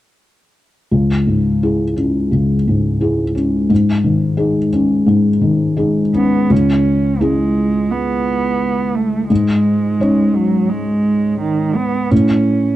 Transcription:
0.91 C#2
1.27 G#2
1.63 E4 G#4
1.97 C#4
2.32 C#2
2.68 G#2
3.01 E4 G#4
3.35 C#4
3.70 G#2
4.04 D#3
4.37 D#4 G#4
4.73 C#4
5.06 G#2
5.41 D#3
5.77 D#4 G#4
6.14 B3 C#4
6.50 C#2 C#4
7.21 G#3 C#4 E4 G#4
7.91 B3
8.95 A3
9.29 G#2 G#3
10.00 C#4 D#4 C#5
10.36 F#3
10.70 G#3
11.40 D#3
11.75 B3
12.11 A2 C#4

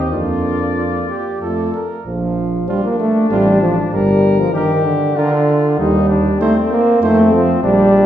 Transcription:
Already playing: D#2 C4 D#4 G4
0.12 F2 A#3 D4 F4 D5
0.77 F4
1.09 G4
1.41 F2 A3 F4 A4
1.74 A#4
2.06 A#1 F3
2.69 G3 D4 F4
2.84 A#3
3.00 A3
3.31 A1 G3 C4 F4
3.62 F3
3.93 G1 G3 A#4
4.40 F3
4.54 D#3 D4 G4 A#4
4.85 D3
5.16 D3 D4 F4 A#4
5.79 D#2 G3 D#4
6.09 D4
6.41 A3 C4 D#4 C5
6.71 A#3
7.02 F2 A3 C4 D#4 C5
7.33 F3
7.63 A#1 G3 D4

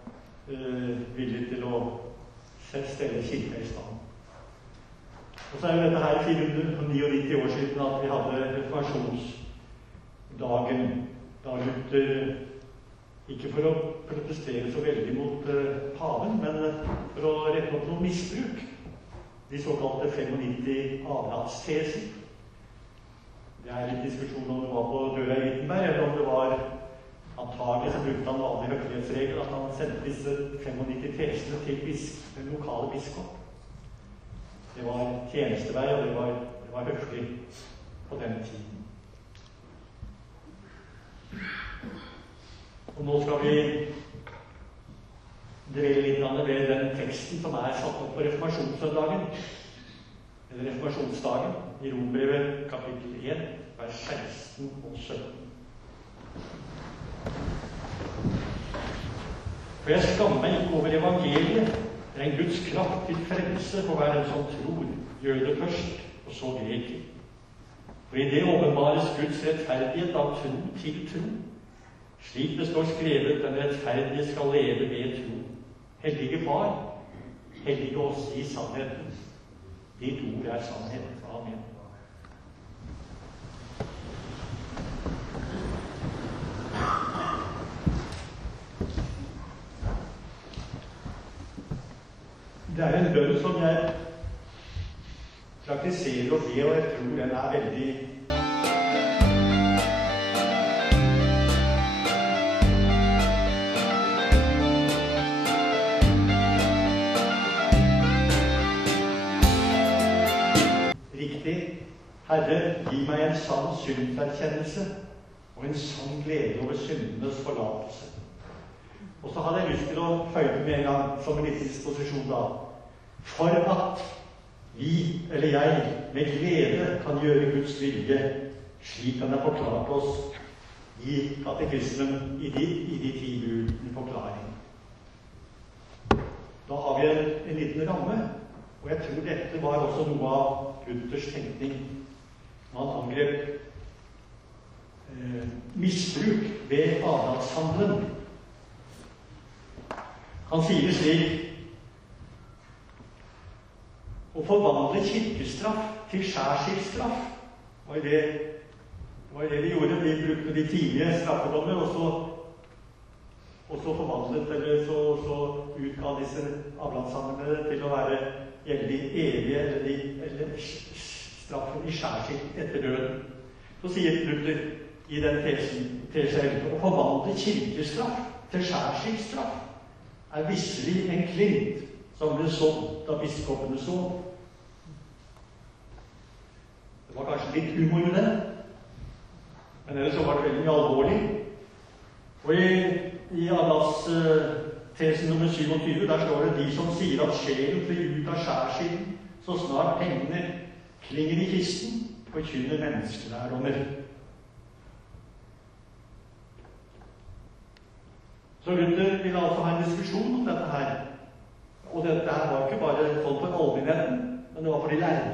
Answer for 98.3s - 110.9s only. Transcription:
Already playing: D3 F3 C4 D4 A4
98.35 A4 G5
98.63 F3 C4 D4 A4 F5, cross-stick, closed hi-hat
98.91 C4 D4 A4
98.96 E5
99.18 G1 G2 D3 G3 A#3 D4 G4, kick, closed hi-hat
99.24 D5
99.49 G4 F5
99.76 G3 A#3 D4 G4 E5, cross-stick, closed hi-hat
100.04 G3 A#3 D4 G4
100.09 D5
100.33 G3 A#3 D4 G4 D5, cross-stick, closed hi-hat
100.52 E5
100.61 G3 A#3 D4 G4
100.79 C5
100.91 C2 C3 G3 D4 E4 G4, kick, closed hi-hat
101.19 G4 D5
101.47 G3 D4 E4 G4, cross-stick, closed hi-hat
101.76 G4 G5
102.05 G3 D4 E4 F5, cross-stick, closed hi-hat
102.09 G4
102.32 D4 E4 G4 E5
102.37 D4
102.61 G1 G2 D3 G3 A#3 D4 G4 D5, kick, closed hi-hat
102.89 G4 F5
103.18 G3 A#3 D4 G4 E5, cross-stick, closed hi-hat
103.47 G4 D5
103.74 G3 A#3 D4 G4 D5, cross-stick, closed hi-hat
103.90 E5
104.03 G3 A#3 D4 G4
104.18 C5
104.31 D2 D3 F3 C4 D4 A4, kick, closed hi-hat
104.60 A4 D5
104.87 F3 C4 D4 A4, cross-stick, closed hi-hat
105.17 A4 G5
105.44 F3 C4 D4 A4 F5, cross-stick, closed hi-hat
105.72 C4 D4 A4 E5
106.01 G1 G2 D3 G3 A#3 D4 G4 D5, kick, closed hi-hat
106.29 G4 F5
106.57 G3 A#3 E5, cross-stick, closed hi-hat
106.61 D4 G4
106.87 G4 D5
107.15 G3 A#3 D4 G4 D5, cross-stick, closed hi-hat
107.30 F5
107.44 G3 A#3 D4 G4
107.59 E5
107.72 C2 C3 G3 D4 E4 G4, kick, closed hi-hat
108.00 G4 C5
108.29 G3 D4 E4 G4, snare, closed hi-hat
108.57 G4
108.85 G3 D4 E4 G4, snare, closed hi-hat
109.13 D4
109.40 F2 F3 A3 C4 F4 G4 A4 G5, kick, crash, shaker
109.44 G4
109.71 E5, shaker
109.85 shaker
109.98 A3 C4 F4 G4 A4, closed hi-hat, shaker
110.25 F3 C4 F4 G4 A4 F5, shaker
110.30 C4
110.55 A3 C4 F4 G4 C5 F5, snare, closed hi-hat
110.59 G4
110.83 C4 F4 G4

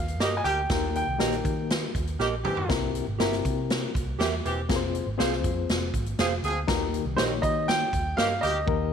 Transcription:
Already playing: D#2 F5
0.08 closed hi-hat
0.19 G2 D#3 A#3 G4 A#4 D#5, snare, closed hi-hat
0.37 G#5
0.44 D2 D#3 A#3 G4 G5, closed hi-hat
0.69 D#2 D#3 A#3 D#4 G4 A#4, kick, snare, closed hi-hat
0.95 G5, closed hi-hat
1.07 C2
1.18 A#1 A#3 D#4 G4 A#4 D#5, snare, closed hi-hat
1.32 closed hi-hat
1.44 D#3, kick, closed hi-hat
1.70 snare, closed hi-hat
1.95 D#2, kick, closed hi-hat
2.07 closed hi-hat
2.19 A#1 D#3 A#3 G4 A#4 D#5, snare
2.44 D#3 E3 C4 G4, mid tom
2.57 floor tom
2.69 C2 C3 C4 E4 G4 A#4, kick, snare, closed hi-hat
2.95 closed hi-hat
3.08 G#1
3.19 G1 C4 E4 G4 A#4 E5, snare, closed hi-hat
3.33 snare, closed hi-hat
3.45 C3, kick, closed hi-hat
3.70 snare, closed hi-hat
3.95 C2, kick, closed hi-hat
4.19 E2 E3 C4 G4 A#4 E5, snare, closed hi-hat
4.45 E1 E3 C4 G4, closed hi-hat
4.69 F1 C4 F4 G#4 A#4, kick, snare, closed hi-hat
4.76 C5
4.95 closed hi-hat
5.07 G#1
5.18 C2 C4 F4 G#4 C5 F5, snare, closed hi-hat
5.32 snare
5.44 F2, kick, closed hi-hat
5.69 F1, snare, closed hi-hat
5.94 G#1, kick, closed hi-hat
6.06 closed hi-hat
6.19 F1 F3 C4 G#4 C5 F5, snare, closed hi-hat
6.43 D2 F3 C4 G#4, closed hi-hat
6.68 D#2 D#3 A#3 D#4 G4 A#4, kick, snare, closed hi-hat
6.94 closed hi-hat
7.05 C2
7.16 A#1 A#3 D#4 G4 A#4 C5 C#5 D#5, snare, closed hi-hat
7.42 D#3 D#5, kick, closed hi-hat
7.68 G5, snare, closed hi-hat
7.93 D#2, kick, closed hi-hat
8.17 G2 D#3 A#3 G4 A#4 D#5 F5, snare, closed hi-hat
8.41 D2 D#3 A#3 G4 D#5, closed hi-hat
8.66 D#2 D#3 A#3 D#4 G4 A#4, kick

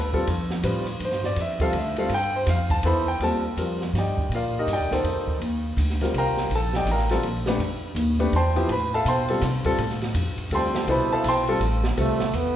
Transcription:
Already playing: D2
0.13 G3 C4 F4 A4, kick
0.27 F2, ride
0.50 snare
0.63 A2 G3 C4 F4 B4, hi-hat pedal, ride
0.87 ride
1.00 G2, ride
1.05 C5
1.12 snare
1.24 D5, snare
1.36 F2, hi-hat pedal, ride
1.41 E5
1.60 G3 C4 F4 A4 F5, kick, ride
1.73 D2, ride
1.78 E5
1.96 G3 C4 F4 A4 F5, ride
2.09 G2, ride
2.14 G5
2.36 C5
2.46 F2 F5, snare, hi-hat pedal, ride
2.70 A5, kick, ride
2.83 E2 B3 E4 A4 C5 B5, ride
3.08 G5
3.19 D#2 G3 C4 F4 A4, ride
3.24 A5
3.57 F2 G3 C4 F4 A#4, hi-hat pedal, ride
3.81 snare
3.93 G2, snare, ride
3.98 G4 D5 D#5 G5
4.18 kick
4.29 A#2, ride
4.35 F4 A#4 D5 F5
4.59 D#4 G4 A#4 D#5
4.67 G2, hi-hat pedal, ride
4.73 G4 D5 D#5 G5
4.79 D#2
4.91 D2 A#3 D#4 A4 C5, snare
5.04 F2, ride
5.28 kick
5.40 D#2, ride
5.77 D2, hi-hat pedal, ride
5.90 snare
6.01 G3 C4 F4 A#4, snare, ride
6.14 C2, ride
6.18 A#4 F5 G5 A#5
6.37 snare
6.50 A#1, ride
6.55 A4 A5
6.73 G4 D5 D#5 G5, snare
6.85 A1, hi-hat pedal, ride
6.91 A#4 F5 G5 A#5
6.98 snare
7.09 G3 C4 F4 A4, snare, ride
7.23 A#1, ride
7.46 A3 D4 G4 B4, snare
7.58 F2, ride
7.95 D#2, hi-hat pedal, ride
8.19 A3 D4 G4 B4, ride
8.32 E2 A5 C6, ride
8.36 C5 G5
8.56 F3 B3 E4 G4, ride
8.69 A2 B4 B5, ride
8.94 A4 E5 F5 A5
9.05 B2 C5 G5 C6, hi-hat pedal, ride
9.09 A5
9.28 G3 C4 F4 A4, ride
9.41 C3, snare, hi-hat pedal, ride
9.64 G3 C4 F4 A4, kick, ride
9.78 A2, ride
9.90 snare
10.02 snare, ride
10.14 F2, hi-hat pedal, ride
10.37 muted upright bass stroke, ride
10.50 D2 G3 C4 F4 A4, ride
10.55 C5 G5 A5 C6
10.75 snare
10.87 C2 B2 E4 A4 C5 B5, ride
10.91 B4
11.11 A4 E5 F5 A5, muted upright bass stroke
11.24 B1, hi-hat pedal, ride
11.28 C5 G5 A5 C6
11.47 G3 C4 F4 A4, ride
11.60 A1, ride
11.84 snare
11.97 C2 G3 A3 C4 F4 A4, ride
12.20 snare, ride
12.33 E2 B3, hi-hat pedal, ride

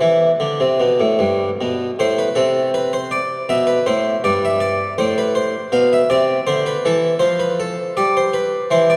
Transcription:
Already playing: G4 B4
0.01 E3
0.40 D3
0.60 C3
0.80 B2
1.00 A2
1.19 G2
1.61 B2
1.99 A2 C5
2.19 B4
2.35 C3 A4
2.74 B4
2.93 C5
3.11 D5
3.49 B2 E5
3.67 B4
3.86 A2 C5
4.24 G2 D5
4.45 E5
4.60 D5
4.98 A2 C5
5.18 B4
5.35 C5
5.72 B2 F5
5.93 E5
6.10 C3 D5
6.47 D3 C5
6.66 B4
6.85 E3 A4
7.19 F3 C5
7.40 B4
7.60 A4
7.97 G3 D5
8.17 C5
8.33 B4
8.71 E3 C5
8.90 D5

